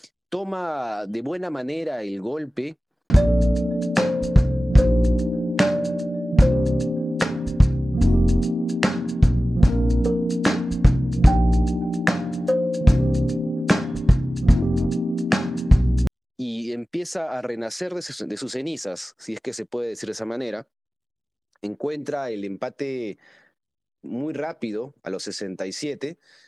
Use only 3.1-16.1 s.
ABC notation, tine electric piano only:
X:1
M:4/4
L:1/8
Q:"Swing 16ths" 1/4=74
K:Bb
V:1 name="Tine electric piano"
[F,B,CDGA]4 [F,B,DEG]4 | [=E,B,CDFG]4 [F,B,C_E_G=G]4 | [F,B,CDB]4 [F,B,DEG]4 | [=E,B,CD_G=G]4 [F,B,C_EFG]4 |]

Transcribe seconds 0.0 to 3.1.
toma de buena manera el golpe